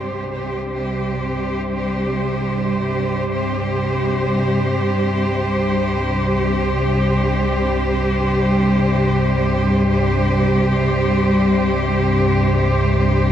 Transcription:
Already playing: synth drone C2 G2, cello section C3 G3 G4 C5
10.27 synth drone C2 G2

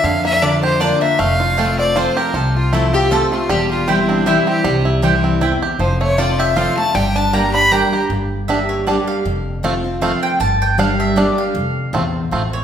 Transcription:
Already playing: five-string banjo A#3 D4
0.04 upright bass F2, steel-string acoustic guitar F2, five-string banjo D3, resonator guitar played with a steel bar F5, fiddle F5
0.25 five-string banjo A#3, fiddle E5, resonator guitar played with a steel bar E5
0.41 steel-string acoustic guitar D3 A#3 D4 F4, mandolin A#3 F4 D5 A#5, five-string banjo D4, resonator guitar played with a steel bar D5, fiddle D5
0.63 five-string banjo G4, resonator guitar played with a steel bar C5, fiddle C5
0.80 steel-string acoustic guitar D3 A#3 D4 F4, mandolin A#3 F4 D5 A#5, five-string banjo D4, fiddle D5, resonator guitar played with a steel bar D5
1.01 five-string banjo A#3, resonator guitar played with a steel bar E5, fiddle E5
1.19 upright bass F1, steel-string acoustic guitar F2, five-string banjo A3, fiddle F5, resonator guitar played with a steel bar F5
1.40 five-string banjo F4
1.57 steel-string acoustic guitar F3 A3 C4 F4, five-string banjo A3, mandolin C4 F4 C5 A5
1.78 five-string banjo C4, fiddle D5, resonator guitar played with a steel bar D5
1.96 steel-string acoustic guitar F3 A3 C4 F4, mandolin C4 F4 C5 A5, five-string banjo F4, fiddle C5, resonator guitar played with a steel bar C5
2.17 five-string banjo G4, fiddle A#4, resonator guitar played with a steel bar A#4
2.34 upright bass C2, steel-string acoustic guitar C3, five-string banjo F4, fiddle A4, resonator guitar played with a steel bar A4
2.56 fiddle F4, resonator guitar played with a steel bar F4
2.72 steel-string acoustic guitar F3 A3 C4 F4, five-string banjo A3, mandolin C4 F4 C5 A5, fiddle E4, resonator guitar played with a steel bar E4
2.93 five-string banjo C4, steel-string acoustic guitar C4 F4, fiddle G4, resonator guitar played with a steel bar G4
3.10 steel-string acoustic guitar F3 A3 C4 F4, mandolin C4 F4 C5 A5, five-string banjo F4, fiddle A4, resonator guitar played with a steel bar A4
3.32 five-string banjo A3, steel-string acoustic guitar C4 F4, fiddle F4, resonator guitar played with a steel bar F4
3.49 upright bass E1, steel-string acoustic guitar E2, five-string banjo G3, fiddle G4, resonator guitar played with a steel bar G4
3.71 fiddle F4, resonator guitar played with a steel bar F4
3.88 steel-string acoustic guitar E3 G3 C4 E4, five-string banjo G3, mandolin C4 E4 C5 G5, resonator guitar played with a steel bar E4, fiddle E4
4.09 five-string banjo C4, resonator guitar played with a steel bar D4, fiddle D4
4.26 steel-string acoustic guitar E3 G3 C4 E4, five-string banjo G3, mandolin C4 E4 C5 G5, fiddle E4, resonator guitar played with a steel bar E4
4.47 five-string banjo C4, fiddle G4, resonator guitar played with a steel bar G4
4.64 upright bass C2, steel-string acoustic guitar C3, five-string banjo G3
4.85 five-string banjo E4
5.02 steel-string acoustic guitar E3 G3 C4 E4, five-string banjo G3, mandolin C4 E4 C5 G5
5.24 five-string banjo C4
5.41 steel-string acoustic guitar E2, mandolin C4 E4 C5 G5, five-string banjo E4
5.62 five-string banjo G4
5.79 upright bass F1, steel-string acoustic guitar F2, five-string banjo F3, resonator guitar played with a steel bar C5, fiddle C5
6.01 five-string banjo A3, resonator guitar played with a steel bar C#5, fiddle C#5
6.17 steel-string acoustic guitar F3 A3 C4 F4, mandolin C4 F4 C5 A5, five-string banjo F4, resonator guitar played with a steel bar D5, fiddle D5
6.39 five-string banjo G4, fiddle E5, resonator guitar played with a steel bar E5
6.56 steel-string acoustic guitar F3 A3 C4 F4, mandolin C4 F4 C5 A5, five-string banjo F4, fiddle F5, resonator guitar played with a steel bar F5
6.77 five-string banjo A3, steel-string acoustic guitar C4 F4, fiddle A5, resonator guitar played with a steel bar A5
6.94 upright bass G1, steel-string acoustic guitar G2, five-string banjo G3, fiddle G5, resonator guitar played with a steel bar G5
7.16 five-string banjo D4, resonator guitar played with a steel bar A5, fiddle A5
7.33 steel-string acoustic guitar G3 A#3 D4 G4, five-string banjo G3, mandolin A#3 G4 D5 G5, resonator guitar played with a steel bar A#5, fiddle A#5
7.53 five-string banjo D4, fiddle B5, resonator guitar played with a steel bar B5
7.71 steel-string acoustic guitar G3 A#3 D4 G4, mandolin A#3 G4 D5 G5, five-string banjo D4, resonator guitar played with a steel bar A#5, fiddle A#5
7.92 steel-string acoustic guitar D4 G4, five-string banjo G4
8.10 upright bass G1, steel-string acoustic guitar G2
8.48 steel-string acoustic guitar G3 A#3 D4 G4, five-string banjo G3 D4, mandolin E5
8.69 mandolin C#5
8.87 steel-string acoustic guitar G3 A#3 D4 G4, five-string banjo G3 D4, mandolin D5
9.07 mandolin F5
9.25 upright bass F1, steel-string acoustic guitar F2
9.63 steel-string acoustic guitar F3 A3 C4 F4, five-string banjo A3 C4 F4
9.84 steel-string acoustic guitar C4 F4
10.01 steel-string acoustic guitar F3 A3 C4 F4, five-string banjo A3 C4 F4, mandolin F5
10.23 mandolin G5
10.40 upright bass G1, steel-string acoustic guitar G2, mandolin A5
10.62 mandolin G5
10.78 steel-string acoustic guitar G3 A#3 D4 G4, five-string banjo G3 D4, mandolin F5
11.00 mandolin E5
11.16 steel-string acoustic guitar G3 A#3 D4 G4, five-string banjo G3 D4, mandolin D5
11.38 mandolin F5
11.54 upright bass F1, steel-string acoustic guitar F2
11.93 upright bass A#1, steel-string acoustic guitar E2, five-string banjo A3 C4 F4
12.31 upright bass A1, steel-string acoustic guitar F2, five-string banjo A3 C4 F4
12.53 mandolin C#5

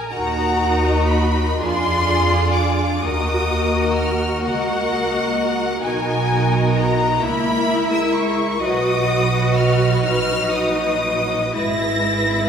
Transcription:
Already playing: viola section A#4, violin section A#5
0.10 double bass section D#2, viola section D#4 F#4, cello section F#4, violin section A#4 F#5 A#5
0.85 violin section D#5
1.08 violin section B5
1.57 double bass section F2, viola section D4 F4, cello section F4, violin section G#4 D5 C6
2.55 violin section D6
3.01 double bass section D#2, viola section A#3 F#4, cello section F#4, violin section A#4 D#5 D#6
3.96 violin section F6
4.43 double bass section C#2, viola section A#3 F#4, violin section A#4 D#5 F#5
5.82 double bass section B1, viola section B3 F#4, cello section D#4, violin section A#4 D#5 G#5
6.77 violin section A#5
7.21 double bass section C#2, viola section A#3 E4, cello section E4, violin section A#4 E5 B5
7.93 viola section G#3, violin section E6
8.15 violin section C#6
8.60 double bass section B1, viola section F#3 F#4, cello section F#4, violin section B4 D#5 D#6
9.56 violin section F6
10.01 double bass section A#1, cello section D#4, violin section F6
10.53 violin section D#6
11.53 double bass section G#1, viola section G#3 E4, cello section E4, violin section B4 E5 A#6

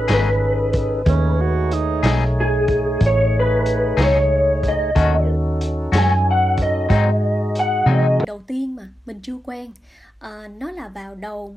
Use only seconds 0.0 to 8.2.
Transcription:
Already playing: tonewheel organ C#4 D#4 G#4 A4
0.08 fingered electric bass G#1, clean electric guitar B2 A3 D#4 G#4, snare, closed hi-hat
0.13 clean electric guitar B4
0.73 kick, closed hi-hat
1.05 fingered electric bass D#2, tonewheel organ A3 D#4 G#4 C#5, tenor saxophone C#4, kick, closed hi-hat
1.41 tenor saxophone F#4
1.71 tenor saxophone D#4, closed hi-hat
2.03 fingered electric bass B1, clean electric guitar B2 A3 D#4 G#4, snare, closed hi-hat
2.40 clean electric guitar G#4
2.68 kick, closed hi-hat
3.01 fingered electric bass A1, kick, closed hi-hat
3.06 clean electric guitar C#5
3.39 clean electric guitar B4
3.66 closed hi-hat
3.97 fingered electric bass C#2, clean electric guitar B2 A3 D#4 G#4, snare, closed hi-hat
4.03 clean electric guitar C#5
4.63 kick, closed hi-hat
4.69 clean electric guitar D#5
4.95 fingered electric bass D#2, clean electric guitar D#3 A3 C#4 F#4, tonewheel organ C#4 D#4 F#4 A4, kick, closed hi-hat
5.61 closed hi-hat
5.92 fingered electric bass F#2, clean electric guitar D#3 A3 C#4 F#4, snare, closed hi-hat
5.98 clean electric guitar G#5
6.30 clean electric guitar F#5
6.57 kick, closed hi-hat
6.62 clean electric guitar D#5
6.89 clean electric guitar G#2 F#3 C4 D#4, fingered electric bass G#2, tonewheel organ G#3 D#4 F#4 G#4, kick, closed hi-hat
7.55 closed hi-hat
7.59 clean electric guitar F#5
7.86 clean electric guitar G#2 F#3 C4 D#4, fingered electric bass C3, high tom
7.92 clean electric guitar D#5
8.20 mid tom

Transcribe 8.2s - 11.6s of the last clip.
đầu tiên mà mình chưa quen uh, nó là vào đầu